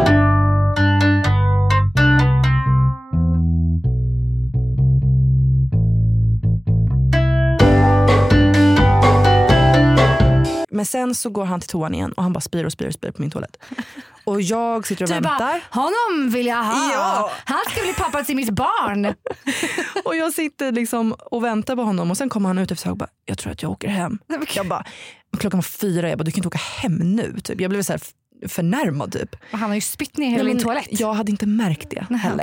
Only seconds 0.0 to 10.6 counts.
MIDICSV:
0, 0, Header, 1, 5, 480
1, 0, Start_track
1, 0, Key_signature, 1, "major"
1, 0, Tempo, 471328
1, 62, Time_signature, 4, 2, 24, 8
1, 10843, End_track
2, 0, Start_track
2, 0, Title_t, "Mandolin"
2, 0, Program_c, 0, 25
2, 62, Note_on_c, 0, 62, 100
2, 741, Note_off_c, 0, 62, 0
2, 777, Note_on_c, 0, 62, 75
2, 1012, Note_off_c, 0, 62, 0
2, 1024, Note_on_c, 0, 62, 93
2, 1265, Note_on_c, 0, 59, 81
2, 1270, Note_off_c, 0, 62, 0
2, 1731, Note_off_c, 0, 59, 0
2, 1735, Note_on_c, 0, 60, 74
2, 1801, Note_off_c, 0, 60, 0
2, 2005, Note_on_c, 0, 62, 96
2, 2219, Note_off_c, 0, 62, 0
2, 2230, Note_on_c, 0, 59, 72
2, 2474, Note_off_c, 0, 59, 0
2, 2481, Note_on_c, 0, 60, 70
2, 3393, Note_off_c, 0, 60, 0
2, 7259, Note_on_c, 0, 64, 76
2, 7708, Note_off_c, 0, 64, 0
2, 7734, Note_on_c, 0, 62, 84
2, 8442, Note_off_c, 0, 62, 0
2, 8454, Note_on_c, 0, 62, 75
2, 8683, Note_off_c, 0, 62, 0
2, 8696, Note_on_c, 0, 62, 86
2, 8925, Note_on_c, 0, 59, 89
2, 8947, Note_off_c, 0, 62, 0
2, 9414, Note_on_c, 0, 66, 88
2, 9429, Note_off_c, 0, 59, 0
2, 9642, Note_off_c, 0, 66, 0
2, 9673, Note_on_c, 0, 64, 95
2, 9892, Note_off_c, 0, 64, 0
2, 9915, Note_on_c, 0, 62, 85
2, 10155, Note_off_c, 0, 62, 0
2, 10160, Note_on_c, 0, 64, 81
2, 10843, Note_off_c, 0, 64, 0
2, 10843, End_track
3, 0, Start_track
3, 0, Title_t, "Twelve-string acoustic guitar"
3, 0, Program_c, 1, 25
3, 7728, Note_on_c, 1, 43, 76
3, 7733, Note_on_c, 1, 50, 78
3, 7735, Note_on_c, 1, 55, 72
3, 7740, Note_on_c, 1, 59, 82
3, 7742, Note_on_c, 1, 62, 75
3, 7748, Note_on_c, 1, 67, 89
3, 7953, Note_off_c, 1, 67, 0
3, 7965, Note_on_c, 1, 67, 45
3, 7966, Note_off_c, 1, 62, 0
3, 7977, Note_off_c, 1, 43, 0
3, 7978, Note_on_c, 1, 62, 41
3, 7979, Note_off_c, 1, 50, 0
3, 7979, Note_off_c, 1, 59, 0
3, 7980, Note_off_c, 1, 55, 0
3, 7991, Note_on_c, 1, 59, 41
3, 8006, Note_on_c, 1, 55, 39
3, 8196, Note_off_c, 1, 55, 0
3, 8209, Note_on_c, 1, 55, 49
3, 8211, Note_off_c, 1, 59, 0
3, 8215, Note_off_c, 1, 67, 0
3, 8221, Note_off_c, 1, 62, 0
3, 8223, Note_on_c, 1, 59, 52
3, 8234, Note_on_c, 1, 62, 55
3, 8240, Note_on_c, 1, 67, 60
3, 8935, Note_off_c, 1, 67, 0
3, 8939, Note_on_c, 1, 67, 46
3, 8943, Note_off_c, 1, 59, 0
3, 8943, Note_off_c, 1, 62, 0
3, 8947, Note_on_c, 1, 62, 45
3, 8956, Note_on_c, 1, 59, 43
3, 8965, Note_off_c, 1, 55, 0
3, 8969, Note_on_c, 1, 55, 43
3, 9161, Note_off_c, 1, 55, 0
3, 9173, Note_on_c, 1, 55, 60
3, 9181, Note_off_c, 1, 67, 0
3, 9184, Note_off_c, 1, 59, 0
3, 9185, Note_off_c, 1, 62, 0
3, 9196, Note_on_c, 1, 59, 64
3, 9203, Note_on_c, 1, 62, 69
3, 9213, Note_on_c, 1, 67, 68
3, 9394, Note_off_c, 1, 67, 0
3, 9406, Note_off_c, 1, 59, 0
3, 9406, Note_off_c, 1, 62, 0
3, 9406, Note_on_c, 1, 67, 64
3, 9410, Note_off_c, 1, 55, 0
3, 9418, Note_on_c, 1, 59, 49
3, 9418, Note_on_c, 1, 62, 67
3, 9421, Note_on_c, 1, 50, 52
3, 9422, Note_on_c, 1, 55, 56
3, 9428, Note_on_c, 1, 43, 52
3, 9643, Note_off_c, 1, 50, 0
3, 9643, Note_off_c, 1, 55, 0
3, 9647, Note_on_c, 1, 48, 73
3, 9655, Note_off_c, 1, 67, 0
3, 9655, Note_on_c, 1, 55, 78
3, 9657, Note_off_c, 1, 62, 0
3, 9658, Note_off_c, 1, 59, 0
3, 9662, Note_on_c, 1, 60, 70
3, 9665, Note_off_c, 1, 43, 0
3, 9668, Note_on_c, 1, 64, 83
3, 9669, Note_on_c, 1, 62, 79
3, 9881, Note_off_c, 1, 64, 0
3, 9894, Note_on_c, 1, 64, 49
3, 9895, Note_off_c, 1, 48, 0
3, 9896, Note_off_c, 1, 62, 0
3, 9899, Note_off_c, 1, 55, 0
3, 9903, Note_off_c, 1, 60, 0
3, 9908, Note_on_c, 1, 62, 43
3, 9918, Note_on_c, 1, 60, 32
3, 10132, Note_off_c, 1, 60, 0
3, 10134, Note_on_c, 1, 55, 53
3, 10138, Note_off_c, 1, 64, 0
3, 10141, Note_off_c, 1, 62, 0
3, 10144, Note_on_c, 1, 60, 57
3, 10154, Note_on_c, 1, 62, 52
3, 10168, Note_on_c, 1, 64, 55
3, 10843, Note_off_c, 1, 55, 0
3, 10843, Note_off_c, 1, 60, 0
3, 10843, Note_off_c, 1, 62, 0
3, 10843, Note_off_c, 1, 64, 0
3, 10843, End_track
4, 0, Start_track
4, 0, Title_t, "Fingered electric bass"
4, 0, Program_c, 2, 33
4, 61, Note_on_c, 2, 31, 87
4, 684, Note_off_c, 2, 31, 0
4, 786, Note_on_c, 2, 43, 70
4, 1200, Note_off_c, 2, 43, 0
4, 1269, Note_on_c, 2, 31, 70
4, 1889, Note_off_c, 2, 31, 0
4, 1989, Note_on_c, 2, 36, 81
4, 2610, Note_off_c, 2, 36, 0
4, 2708, Note_on_c, 2, 36, 77
4, 2914, Note_off_c, 2, 36, 0
4, 3187, Note_on_c, 2, 40, 99
4, 3809, Note_off_c, 2, 40, 0
4, 3911, Note_on_c, 2, 35, 88
4, 4532, Note_off_c, 2, 35, 0
4, 4623, Note_on_c, 2, 35, 74
4, 4831, Note_off_c, 2, 35, 0
4, 4866, Note_on_c, 2, 36, 99
4, 5073, Note_off_c, 2, 36, 0
4, 5110, Note_on_c, 2, 36, 79
4, 5731, Note_off_c, 2, 36, 0
4, 5829, Note_on_c, 2, 33, 94
4, 6450, Note_off_c, 2, 33, 0
4, 6550, Note_on_c, 2, 33, 80
4, 6652, Note_off_c, 2, 33, 0
4, 6794, Note_on_c, 2, 33, 97
4, 6998, Note_off_c, 2, 33, 0
4, 7028, Note_on_c, 2, 36, 85
4, 7649, Note_off_c, 2, 36, 0
4, 7742, Note_on_c, 2, 31, 91
4, 8365, Note_off_c, 2, 31, 0
4, 8464, Note_on_c, 2, 43, 73
4, 8879, Note_off_c, 2, 43, 0
4, 8936, Note_on_c, 2, 31, 81
4, 9561, Note_off_c, 2, 31, 0
4, 9662, Note_on_c, 2, 36, 86
4, 10285, Note_off_c, 2, 36, 0
4, 10388, Note_on_c, 2, 36, 80
4, 10593, Note_off_c, 2, 36, 0
4, 10843, End_track
5, 0, Start_track
5, 0, Title_t, "Drums"
5, 7742, Note_on_c, 9, 36, 91
5, 7742, Note_on_c, 9, 46, 43
5, 7844, Note_off_c, 9, 36, 0
5, 7844, Note_off_c, 9, 46, 0
5, 8222, Note_on_c, 9, 46, 42
5, 8231, Note_on_c, 9, 37, 93
5, 8324, Note_off_c, 9, 46, 0
5, 8333, Note_off_c, 9, 37, 0
5, 8462, Note_on_c, 9, 36, 86
5, 8564, Note_off_c, 9, 36, 0
5, 8705, Note_on_c, 9, 46, 50
5, 8807, Note_off_c, 9, 46, 0
5, 8941, Note_on_c, 9, 36, 69
5, 9043, Note_off_c, 9, 36, 0
5, 9184, Note_on_c, 9, 46, 47
5, 9193, Note_on_c, 9, 37, 98
5, 9285, Note_off_c, 9, 46, 0
5, 9295, Note_off_c, 9, 37, 0
5, 9665, Note_on_c, 9, 36, 94
5, 9665, Note_on_c, 9, 46, 39
5, 9766, Note_off_c, 9, 36, 0
5, 9767, Note_off_c, 9, 46, 0
5, 10147, Note_on_c, 9, 46, 41
5, 10156, Note_on_c, 9, 37, 95
5, 10249, Note_off_c, 9, 46, 0
5, 10258, Note_off_c, 9, 37, 0
5, 10388, Note_on_c, 9, 36, 87
5, 10490, Note_off_c, 9, 36, 0
5, 10635, Note_on_c, 9, 46, 48
5, 10737, Note_off_c, 9, 46, 0
5, 10843, End_track
0, 0, End_of_file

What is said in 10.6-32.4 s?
Men sen så går han till toan igen och han bara spyr och spyr och spyr på min toalett. Och jag sitter och Du väntar. bara, honom vill jag ha. Ja. Han ska bli pappa till mitt barn. Och jag sitter liksom och väntar på honom och sen kommer han ut efter ett tag och bara, jag tror att jag åker hem. Jag bara, klockan var fyra, jag bara, du kan inte åka hem nu. Typ. Jag blev så här förnärmad typ. Och Han har ju spytt ner hela din toalett. Jag hade inte märkt det Nej, heller.